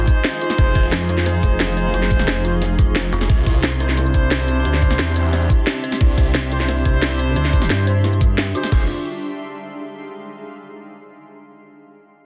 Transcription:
Already playing: D#4 F4 G#4 C5 F5 C6
0.08 C5, kick, closed hi-hat, shaker
0.24 C5, snare, closed hi-hat
0.33 shaker
0.41 F4, closed hi-hat, shaker
0.50 snare
0.58 F1 C5, kick, closed hi-hat
0.75 C5, kick, closed hi-hat, shaker
0.92 F2 F4, snare, closed hi-hat
1.09 D#4 G#4 C5, closed hi-hat, shaker
1.18 D#4 G#4 C5, snare
1.26 C5, snare, closed hi-hat
1.35 shaker
1.43 F1 F4, kick, closed hi-hat, shaker
1.60 C5, snare, closed hi-hat
1.69 shaker
1.77 C5, closed hi-hat, shaker
1.94 F#1 F4, closed hi-hat
2.02 snare, shaker
2.11 C5, kick, closed hi-hat, shaker
2.19 snare
2.28 F1 C5, snare, closed hi-hat
2.45 D#4 F4 G#4 C5, open hi-hat, shaker
2.62 C5, snare, closed hi-hat
2.70 shaker
2.79 F4, kick, closed hi-hat, shaker
2.96 C5, snare, closed hi-hat
3.04 shaker
3.13 F1 F4, closed hi-hat, shaker
3.21 snare
3.29 C2 C4 D4 G4 C5 D5 E5, kick, closed hi-hat
3.35 G4
3.46 E4, kick, closed hi-hat, shaker
3.63 C2 C5, snare, closed hi-hat
3.80 D4 E4 C5, closed hi-hat, shaker
3.89 D4 E4 C5, snare
3.94 E4 E5, snare, closed hi-hat
4.06 shaker
4.14 C2 C5, kick, closed hi-hat, shaker
4.31 C5, snare, closed hi-hat
4.40 shaker
4.48 E4, closed hi-hat, shaker
4.65 D2 C5, closed hi-hat
4.74 snare
4.82 C5, kick, closed hi-hat, shaker
4.91 snare
4.99 E2 E4, snare, closed hi-hat
5.16 D4 E4 C5, open hi-hat, shaker
5.33 C5, snare, closed hi-hat
5.41 shaker
5.50 E4, kick, closed hi-hat, shaker
5.67 C5, snare, closed hi-hat
5.75 shaker
5.84 C5, closed hi-hat, shaker
5.92 snare
6.01 C2 E4, kick, closed hi-hat
6.18 C5, kick, closed hi-hat, shaker
6.35 C2 C5, snare, closed hi-hat
6.52 D4 E4 C5, closed hi-hat, shaker
6.60 D4 E4 C5, snare
6.69 C5, snare, closed hi-hat
6.77 shaker
6.85 C2 C5, kick, closed hi-hat, shaker
7.02 E4, snare, closed hi-hat
7.11 shaker
7.19 C5, closed hi-hat, shaker
7.36 D2 C5, closed hi-hat
7.45 snare, shaker
7.53 E4, kick, closed hi-hat, shaker
7.62 snare
7.70 G2 C5, snare, closed hi-hat
7.87 D4 E4 C5, open hi-hat, shaker
8.04 E4, snare, closed hi-hat
8.13 shaker
8.21 G4, kick, closed hi-hat, shaker
8.38 E5, snare, closed hi-hat
8.47 shaker
8.55 D#4 F#4 G#4 C5, closed hi-hat, shaker
8.63 snare
8.72 F1 D#4 G#4 C5, kick, crash

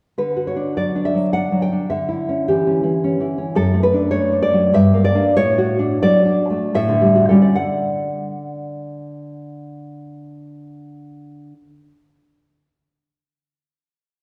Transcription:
0.18 D3 B4
0.36 F#4
0.47 C#5
0.56 D4
0.77 F#3 D5
0.95 D4
1.05 E5
1.14 F#3
1.33 D4 F#5
1.52 F#3
1.62 G5
1.72 D4
1.90 D3 E5
2.09 E4
2.29 C#4
2.48 E3 G4
2.67 C#4
2.84 E3
3.04 C#4
3.20 E3
3.38 C#4
3.55 F#2 A4
3.74 A3
3.83 B4
3.94 D4
4.11 A3 C#5
4.32 D4
4.43 D5
4.53 F#3
4.74 G2 E5
4.94 A#3
5.04 D5
5.15 A#3 D4
5.37 A2 C#5
5.58 F#4
5.79 D4
6.02 F#3 D5
6.25 D4
6.50 A3
6.75 A2 E5
6.89 D3
7.01 G3
7.15 F#4
7.29 G3 C#4 A4
7.42 D5
7.55 F#5

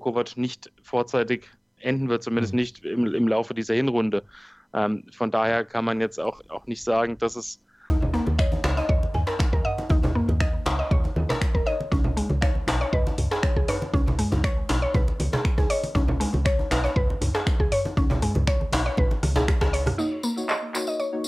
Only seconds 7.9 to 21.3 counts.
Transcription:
Already playing: D#5
7.90 D#2
8.02 low conga
8.14 A#3, djembe tone
8.27 D#2, muted conga, high conga
8.39 C#5 D#5, finger snap, kick
8.52 djembe tone, high conga
8.64 C#2, finger snap, djembe slap, muted conga, djembe bass
8.77 D#5, djembe tone
8.89 D#2 C#5 D#5, kick, mid tom
9.03 muted conga
9.14 D#2 G#5, mid tom, djembe tone
9.27 A#4, djembe slap
9.39 finger snap, kick, muted conga, djembe tone, high conga
9.53 D#2 A#4, kick
9.65 D#5 F#5, mid tom
9.78 muted conga, djembe tone
9.90 D#2 D#4, kick, high conga, djembe bass
10.03 djembe tone, low conga
10.15 A#3, mid tom
10.29 D#2, mid tom, muted conga, high conga
10.40 D#5, finger snap, kick, djembe tone
10.66 C#2, djembe slap, djembe tone, djembe bass
10.79 D#5
10.91 D#2 C#5, kick, high conga, low conga
11.04 muted conga, djembe tone
11.16 D#2, high conga
11.29 A#4, djembe slap, djembe tone, low conga
11.41 finger snap, kick, muted conga
11.55 D#1 A#4, kick
11.66 C#5 D#5, djembe tone
11.80 muted conga
11.92 C#2 C#4, kick, high conga, djembe bass
12.04 low conga
12.17 G#3, open hi-hat, djembe tone
12.30 C#2, muted conga, high conga
12.41 C#5 F5, finger snap, kick, djembe tone
12.55 high conga
12.67 B1, finger snap, open hi-hat, muted conga, djembe slap, djembe bass
12.81 C#5, djembe tone
12.93 C#2 B4 D#5, kick, mid tom
13.07 muted conga, djembe tone
13.18 C#2, mid tom, open hi-hat
13.31 G#4, djembe slap
13.43 C#5, finger snap, kick, muted conga, high conga, djembe tone
13.56 C#2 G#4, kick
13.68 B4 C#5, mid tom, open hi-hat, djembe tone
13.82 muted conga
13.94 C#2 C#4, kick, high conga, djembe bass
14.07 djembe tone, low conga
14.19 G#3, mid tom, open hi-hat
14.32 C#2, mid tom, muted conga, djembe tone, high conga
14.44 C#5, finger snap, kick
14.69 B1, open hi-hat, djembe slap, djembe tone, djembe bass
14.82 C#5
14.94 C#2 B4, kick, high conga, djembe tone, low conga
15.08 muted conga
15.20 C#2, open hi-hat, high conga
15.33 G#4, djembe slap, djembe tone, low conga
15.45 finger snap, kick, muted conga
15.58 C#2 G#4, kick, djembe tone
15.70 C#5 D#5, open hi-hat
15.84 open hi-hat, muted conga
15.95 C#2 C#4, kick, high conga, djembe tone, djembe bass
16.08 low conga
16.20 G#3, open hi-hat, djembe tone
16.34 C#2, muted conga, high conga
16.45 C#5, finger snap, kick
16.59 high conga, djembe tone
16.71 B1 B4, finger snap, open hi-hat, djembe slap, djembe bass
16.84 C#5, djembe tone
16.96 C#2 B4, kick, mid tom
17.10 muted conga
17.21 C#2, mid tom, open hi-hat, djembe tone
17.35 G#4, djembe slap
17.47 finger snap, kick, muted conga, djembe tone, high conga
17.60 C#2 G#4, kick
17.72 C#5, mid tom, open hi-hat
17.85 muted conga, djembe tone
17.97 C#2 C#4, kick, high conga, djembe bass
18.10 djembe tone, low conga
18.22 G#3, mid tom, open hi-hat
18.35 C#2, mid tom, muted conga, high conga
18.47 C#5, finger snap, kick, djembe tone
18.61 high conga
18.72 B1, open hi-hat, muted conga, djembe slap, djembe tone, djembe bass
18.86 C#5
18.97 G#1 B4, kick, high conga, low conga
19.11 muted conga, djembe tone
19.23 C#2, cross-stick, open hi-hat, high conga
19.36 G#4, djembe slap, djembe tone, low conga
19.48 finger snap, kick, cross-stick, muted conga
19.61 C#2 G#4, kick, cross-stick, djembe slap
19.73 C#5, open hi-hat, djembe tone
19.86 cross-stick, mid tom, open hi-hat, muted conga, low conga
19.98 A#3 D#4 F#4 C#5, crash, tambourine
20.23 A#3, tambourine
20.37 A#3 D#4 F#4 C#5, tambourine
20.49 D#5, finger snap, clap, tambourine
20.74 A#3 D#4 F#4 C#5, finger snap, clap, tambourine
20.87 D#5, tambourine
20.99 C#5, tambourine
21.13 A#3 D#4 F#4 C#5
21.24 tambourine

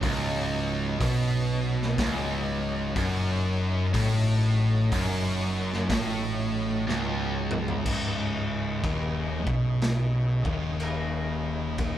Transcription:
Already playing: C#3 D#4
0.02 C#1 C#2 F#3, kick, open hi-hat
1.00 B1 B2, kick, open hi-hat
1.82 snare
1.98 C#1 C#2, kick, snare, open hi-hat
2.96 F#1 F#2, kick, open hi-hat
3.93 A1 A2, kick, open hi-hat
4.91 F#1 F#2, kick, open hi-hat
5.73 snare
5.89 A1 A2, kick, snare, open hi-hat
6.87 C#1 C#2, snare
7.51 mid tom
7.68 floor tom
7.85 C#1 C#2 C#3 G#3 D#4, kick, crash
8.83 D#1 D#2, kick, crash
9.46 B1 B2, kick
9.82 snare, crash
10.44 D#1 D#2, kick
10.80 crash
11.78 kick, crash

